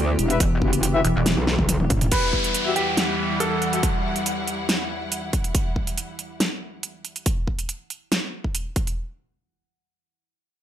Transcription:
Already playing: wobble bass D2, ambient pad E3 B3 G4
0.19 wobble bass E1, closed hi-hat
0.30 brass ensemble E4 B4 E5, closed hi-hat
0.40 wobble bass E1, kick, closed hi-hat
0.62 wobble bass F#1, kick
0.73 closed hi-hat
0.83 closed hi-hat
0.94 brass ensemble E4 B4 E5
1.05 wobble bass E1, closed hi-hat
1.16 wobble bass E1
1.26 snare, closed hi-hat, high tom
1.37 wobble bass B1, high tom
1.47 snare, high tom
1.59 kick, mid tom
1.69 closed hi-hat, mid tom
1.80 wobble bass E1, mid tom
1.90 kick, closed hi-hat, mid tom
2.01 closed hi-hat, mid tom
2.12 ambient pad E2 E3 G3 F#5, string section E4, grand piano B4, kick, closed hi-hat, crash, downlifter
2.23 string section G3
2.33 kick
2.44 closed hi-hat
2.54 closed hi-hat
2.66 brass ensemble F#4 G4 E5
2.76 grand piano G4, closed hi-hat
2.82 string section F#5
2.97 snare, closed hi-hat
3.40 grand piano A4, closed hi-hat
3.62 closed hi-hat
3.73 brass ensemble F#4 G4 E5, closed hi-hat
3.83 kick, closed hi-hat
4.16 closed hi-hat
4.26 closed hi-hat
4.47 closed hi-hat
4.69 snare, closed hi-hat
5.12 closed hi-hat
5.33 kick, closed hi-hat
5.44 closed hi-hat
5.55 kick, closed hi-hat
5.76 kick
5.87 closed hi-hat
5.98 closed hi-hat
6.19 closed hi-hat
6.40 snare, closed hi-hat
6.83 closed hi-hat
7.05 closed hi-hat
7.16 closed hi-hat
7.26 kick, closed hi-hat
7.47 kick
7.59 closed hi-hat
7.69 closed hi-hat
7.90 closed hi-hat
8.12 snare, closed hi-hat
8.44 kick
8.55 closed hi-hat
8.76 kick, closed hi-hat
8.87 closed hi-hat

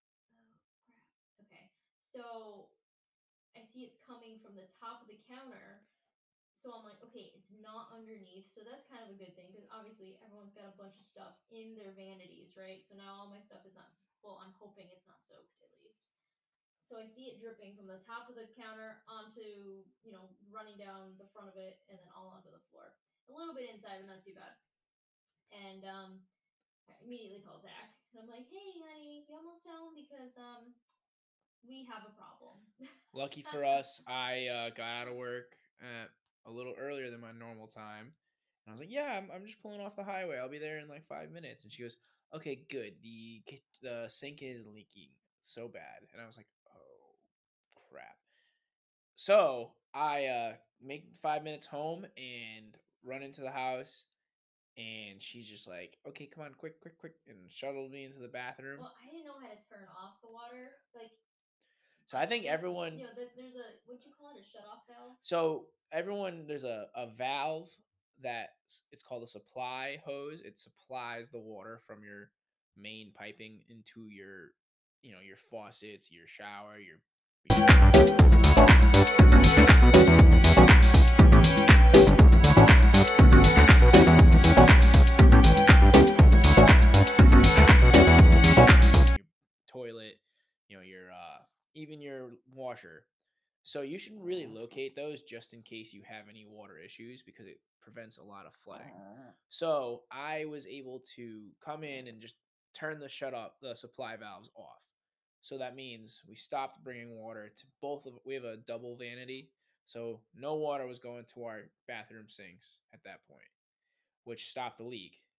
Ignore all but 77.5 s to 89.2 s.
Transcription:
Already playing: string section C#4 B4 G5
77.57 closed hi-hat, high conga, shaker
77.69 kick, clap, closed hi-hat, shaker
77.82 analog synth bass G2
77.94 analog synth bass C#2, analog polysynth E3 A3 B3 C#4 G4, open hi-hat, high conga, shaker
78.07 closed hi-hat, shaker
78.18 analog synth bass D2, string section E4 C#5 F#5, kick, closed hi-hat, shaker
78.32 closed hi-hat, high conga, low conga
78.44 analog synth bass D2, open hi-hat, shaker
78.57 analog synth bass A1, analog polysynth E3 A3 C#4 D4 F#4, closed hi-hat, shaker
78.69 kick, clap, closed hi-hat, shaker
78.82 closed hi-hat, high conga
78.94 analog synth bass G2, string section C#4 A4 B4, open hi-hat, shaker
79.07 closed hi-hat, shaker
79.19 analog synth bass G1, analog polysynth D3 A3 B3 C#4 F#4, kick, closed hi-hat, high conga, shaker
79.32 analog synth bass G1, analog polysynth D3 A3 B3 C#4 F#4, closed hi-hat
79.44 open hi-hat, low conga, shaker
79.57 analog synth bass D2, clap, closed hi-hat, high conga, shaker
79.69 kick, clap, closed hi-hat, shaker
79.82 analog synth bass B2
79.93 analog synth bass E2, analog polysynth E3 G3 B3 C#4 F#4, string section C#4 G4, open hi-hat, high conga, shaker
80.07 analog synth bass E2, closed hi-hat, shaker
80.18 kick, closed hi-hat, shaker
80.32 closed hi-hat, high conga, low conga
80.44 analog synth bass E2, open hi-hat, shaker
80.56 analog synth bass B1, analog polysynth E3 G3 B3 C#4 F#4, closed hi-hat, shaker
80.69 kick, clap, closed hi-hat, shaker
80.82 open hi-hat, high conga
80.94 analog synth bass C#2, kick, open hi-hat, shaker
81.08 closed hi-hat, shaker
81.18 analog polysynth E3 A3 B3 C#4 G4, string section B4 G5, kick, closed hi-hat, high conga, shaker
81.32 analog synth bass A2, analog polysynth E3 A3 B3 C#4 G4, closed hi-hat
81.43 open hi-hat, low conga, shaker
81.57 closed hi-hat, high conga, shaker
81.69 kick, clap, closed hi-hat, shaker
81.93 analog synth bass G1, analog polysynth E3 A3 B3 C#4 G4, open hi-hat, high conga, shaker
82.07 analog synth bass G1, closed hi-hat, shaker
82.19 analog synth bass D2, string section E4 C#5 F#5, kick, closed hi-hat, shaker
82.32 closed hi-hat, high conga, low conga
82.43 analog synth bass D2, open hi-hat, shaker
82.57 analog synth bass A1, analog polysynth E3 A3 C#4 D4 F#4, closed hi-hat, shaker
82.69 kick, clap, closed hi-hat, shaker
82.82 closed hi-hat, high conga
82.93 analog synth bass G2, string section C#4 A4 B4, open hi-hat, shaker
83.07 closed hi-hat, shaker
83.19 analog synth bass G1, analog polysynth D3 A3 B3 C#4 F#4, kick, closed hi-hat, high conga, shaker
83.32 analog synth bass G1, analog polysynth D3 A3 B3 C#4 F#4, closed hi-hat
83.43 open hi-hat, low conga, shaker
83.57 analog synth bass D2, clap, closed hi-hat, high conga, shaker
83.69 kick, clap, closed hi-hat, shaker
83.82 analog synth bass B2
83.93 analog synth bass E2, analog polysynth E3 G3 B3 C#4 F#4, string section G4, open hi-hat, high conga, shaker
84.07 analog synth bass E2, closed hi-hat, shaker
84.19 kick, closed hi-hat, shaker
84.32 closed hi-hat, high conga, low conga
84.44 analog synth bass E2, open hi-hat, shaker
84.57 analog synth bass B1, analog polysynth E3 G3 B3 C#4 F#4, closed hi-hat, shaker
84.69 kick, clap, closed hi-hat, shaker
84.82 open hi-hat, high conga
84.94 analog synth bass C#2, kick, open hi-hat, shaker
85.06 closed hi-hat, shaker
85.19 analog polysynth E3 A3 B3 C#4 G4, string section B4 G5, kick, closed hi-hat, high conga, shaker
85.32 analog synth bass A2, analog polysynth E3 A3 B3 C#4 G4, closed hi-hat
85.44 analog synth bass A1, open hi-hat, low conga, shaker
85.57 closed hi-hat, high conga, shaker
85.69 kick, clap, closed hi-hat, shaker
85.82 analog synth bass G2
85.94 analog synth bass C#2, analog polysynth E3 A3 B3 C#4 G4, open hi-hat, high conga, shaker
86.07 closed hi-hat, shaker
86.19 analog synth bass D2, string section E4 C#5 F#5, kick, closed hi-hat, shaker
86.32 closed hi-hat, high conga, low conga
86.44 analog synth bass D2, open hi-hat, shaker
86.57 analog synth bass A1, analog polysynth E3 A3 C#4 D4 F#4, closed hi-hat, shaker
86.69 kick, clap, closed hi-hat, shaker
86.82 closed hi-hat, high conga
86.93 analog synth bass G2, string section C#4 A4 B4 F#5, open hi-hat, shaker
87.07 closed hi-hat, shaker
87.19 analog synth bass G1, analog polysynth D3 A3 B3 C#4 F#4, kick, closed hi-hat, high conga, shaker
87.32 analog synth bass G1, analog polysynth D3 A3 B3 C#4 F#4, closed hi-hat
87.43 open hi-hat, low conga, shaker
87.57 analog synth bass D2, clap, closed hi-hat, high conga, shaker
87.68 kick, clap, closed hi-hat, shaker
87.82 analog synth bass B2
87.93 analog synth bass E2, analog polysynth E3 G3 B3 C#4 F#4, string section G4, open hi-hat, high conga, shaker
88.07 analog synth bass E2, closed hi-hat, shaker
88.19 kick, closed hi-hat, shaker
88.32 closed hi-hat, high conga, low conga
88.44 analog synth bass E2, open hi-hat, shaker
88.57 analog synth bass B1, analog polysynth E3 G3 B3 C#4 F#4, closed hi-hat, shaker
88.69 kick, clap, closed hi-hat, shaker
88.82 open hi-hat, high conga
88.93 analog synth bass C#2, kick, open hi-hat, shaker
89.07 closed hi-hat, shaker

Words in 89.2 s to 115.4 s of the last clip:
toilet, you know, your uh, even your washer. So you should really locate those just in case you have any water issues because it prevents a lot of flooding. So I was able to come in and just turn the shut off the supply valves off. So that means we stopped bringing water to both of we have a double vanity, so no water was going to our bathroom sinks at that point, which stopped the leak,